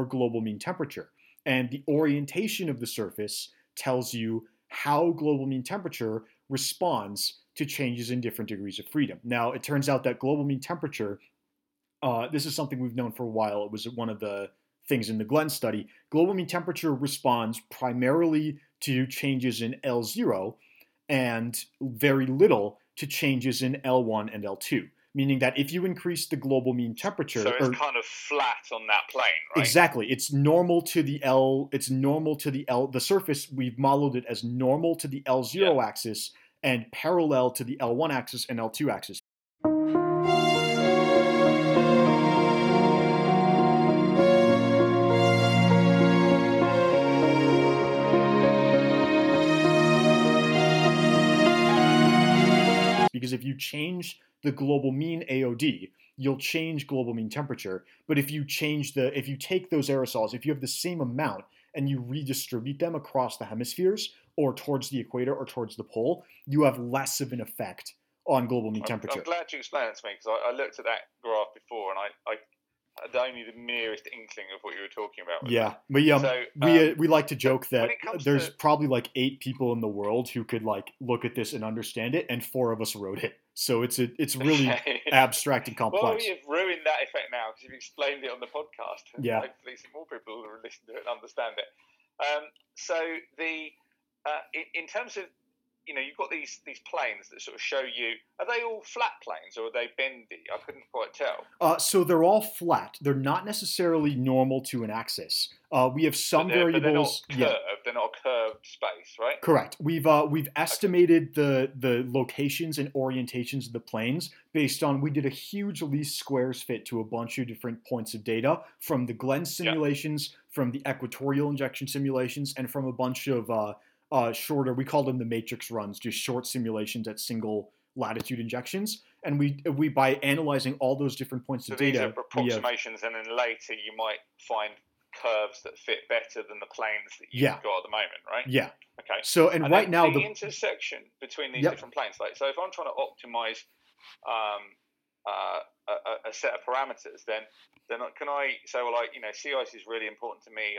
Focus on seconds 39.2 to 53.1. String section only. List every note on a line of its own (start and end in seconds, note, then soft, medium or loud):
39.64 44.49 D#3 medium
40.32 45.46 A#3 medium
40.62 45.46 F5 soft
41.82 44.49 F#3 medium
44.49 46.91 A#2 medium
44.72 46.92 F3 medium
45.29 47.88 C#4 medium
46.91 49.34 C#3 medium
47.06 49.34 G#3 medium
48.01 50.32 D#4 medium
48.01 53.08 D#5 medium
49.34 53.08 D#3 medium
49.60 53.08 A#3 medium
50.65 53.08 F#3 medium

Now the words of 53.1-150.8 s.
Because if you change the global mean AOD, you'll change global mean temperature. But if you change the, if you take those aerosols, if you have the same amount and you redistribute them across the hemispheres, or towards the equator or towards the pole, you have less of an effect on global mean temperature. I'm, glad you explained it to me because I, I, looked at that graph before and I, I had only the merest inkling of what you were talking about. Yeah, that. but yeah, so, we um, we like to joke that there's to... probably like eight people in the world who could like look at this and understand it, and four of us wrote it. So it's a, it's really abstract and complex. Well, you've ruined that effect now because you've explained it on the podcast. Yeah, hopefully some more people will listen to it and understand it. Um, so the uh, in, in, terms of you know, you've got these these planes that sort of show you. Are they all flat planes or are they bendy? I couldn't quite tell. Uh, so they're all flat. They're not necessarily normal to an axis. Uh, we have some but variables. But they're not curved. Yeah. They're not a curved space, right? Correct. We've uh, we've estimated the the locations and orientations of the planes based on. We did a huge least squares fit to a bunch of different points of data from the GLENS simulations, yeah. from the equatorial injection simulations, and from a bunch of uh, shorter. We call them the matrix runs, just short simulations at single latitude injections. And we we by analyzing all those different points so of data, are approximations, have, and then later you might find curves that fit better than the planes that you've yeah. got at the moment, right? Yeah. Okay. So and, and right now the, the, intersection between these yep. different planes, like so, if I'm trying to optimize um, uh, a, a, set of parameters, then then can I say, well, like you know, sea ice is really important to me.